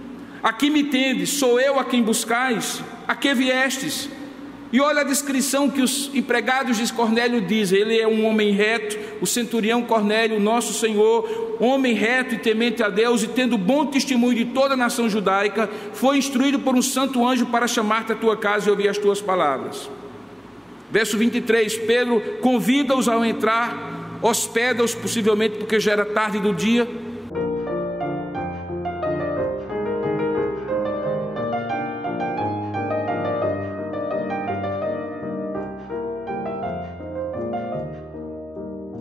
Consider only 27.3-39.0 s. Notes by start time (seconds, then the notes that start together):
27.35 A#1 A#4
27.67 F3 F4 D5
28.00 D3 F3 F4 F5
28.35 F2 G5
28.68 F3 F4
28.85 F5
29.03 D3 F3 F4 D#5
29.20 D5
29.37 C2 C5
29.69 G#3 D#4 G#4
29.85 A#4
30.03 D#3 G#3 D#4 G#4
30.19 A#4
30.35 C2 G#4
30.68 G#3 D#4 C5
30.85 D5
31.03 D#3 G#3 D#4 C5
31.36 A#2 D5
31.53 F5
31.69 A#3 D4 G5
32.04 F3 A#3 D4 F5
32.20 G5
32.37 G#2 G#5
32.74 A#3 D4 G5
32.90 D#5
33.08 F3 A#3 D4 F5
33.25 D5
33.42 G2 D#5
33.78 A#3 D#4
33.93 D5
34.11 G3 A#3 D#4 D#5
34.30 G5
34.48 G2 F5
34.63 D5
34.82 A#3 D#4 D#5
35.22 G3 A#3 D#4
35.55 C2 G4
35.90 A#3 E4 A#4
36.27 G3 A#3 E4 G5
36.46 E5
36.63 F2 F5
37.00 C4 D#4
37.15 C5
37.33 A#2 G#3 C4 F4 D5
37.53 F5
37.72 D#2 D#5
38.13 A#3 D#4
38.56 G3 A#3 D#4
38.93 A#2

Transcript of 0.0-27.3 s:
Aqui me tendes, sou eu a quem buscais, a que viestes? E olha a descrição que os empregados de Cornélio dizem: ele é um homem reto, o centurião Cornélio, nosso Senhor, homem reto e temente a Deus, e tendo bom testemunho de toda a nação judaica, foi instruído por um santo anjo para chamar-te à tua casa e ouvir as tuas palavras. Verso 23: Pedro convida-os ao entrar, hospeda-os, possivelmente porque já era tarde do dia.